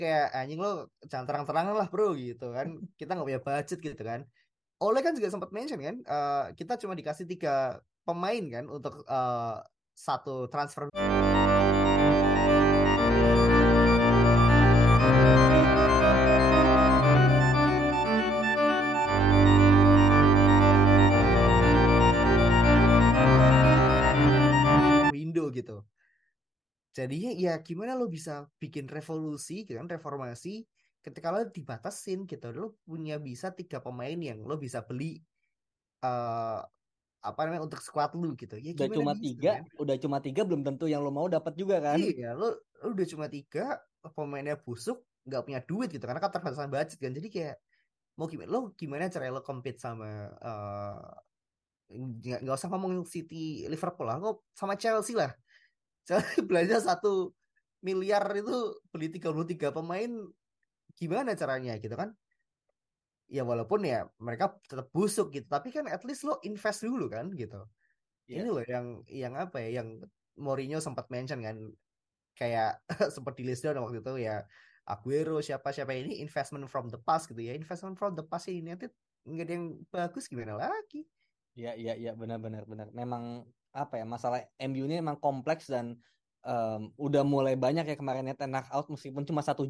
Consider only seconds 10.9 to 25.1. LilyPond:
<<
  \new Staff \with { instrumentName = "Pipe organ" } { \time 4/4 \key g \minor \tempo 4 = 119 d''16 g'16 d''16 bes''16 d''16 g'16 d''16 bes''16 d''16 g'16 d''16 bes''16 d''16 g'16 d''16 bes''16 | d''16 g'16 d''16 d'''16 d''16 g'16 d''16 d'''16 d''16 g'16 d''16 d'''16 d''16 g'16 d''16 d'''16 | ees''16 g'16 ees''16 c'''16 ees''16 g'16 ees''16 c'''16 ees''16 g'16 ees''16 c'''16 ees''16 g'16 ees''16 c'''16 | d''16 fis'16 d''16 a''16 d''16 fis'16 d''16 a''16 d''16 fis'16 d''16 a''16 d''16 fis'16 d''16 a''16 |
d''16 g'16 d''16 bes''16 d''16 g'16 d''16 bes''16 d''16 g'16 d''16 bes''16 d''16 g'16 d''16 bes''16 | d''16 g'16 d''16 bes''16 d''16 g'16 d''16 bes''16 d''16 g'16 d''16 bes''16 d''16 g'16 d''16 bes''16 | ees''16 g'16 ees''16 bes''16 ees''16 g'16 ees''16 bes''16 d''16 g'16 d''16 bes''16 d''16 fis'16 d''16 a''16 | }
  \new Staff \with { instrumentName = "Pipe organ" } { \clef bass \time 4/4 \key g \minor << { g,4 d'8 r8 d8 r8 d'8 r8 | bes,4 d'8 r8 bes,4 d'8 r8 | c4 ees'8 r8 g8 r8 ees'8 r8 | d8 r8 d'8 r8 a8 r8 d'8 r8 |
g,4 d'8 r8 d8 r8 d'8 r8 | bes,4 d'8 r8 bes,4 d'8 r8 | c4 ees'8 r8 \tuplet 3/2 { d8 d'8 r8 d8 d'8 r8 } | } \\ { g,,1 | bes,,2 bes,,2 | c,1 | d,8 r2. r8 |
g,,1 | bes,,2 bes,,2 | c,2 d,8 r8 d,8 r8 | } >> }
>>